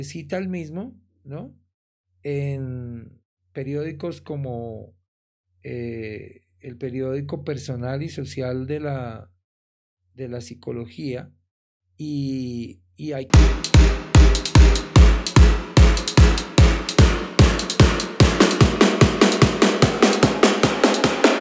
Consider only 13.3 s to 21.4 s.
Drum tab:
HH |x--xx---x-xxx-x-|x--xx---x-xxx-x-|x--xx---x-xxx-x-|x--xx---x-xxx-x-|
SD |o---o---o---o---|o---o---o---o---|o---o---o---o---|o-o-o-o-o-o-o-o-|
BD |o---o---o---o---|o---o---o---o---|o---o---o---o---|o---o---o---o---|

HH |x--xx---x-xxx-x-|
SD |o-o-o-o-o-o-o-o-|
BD |o---o---o---o---|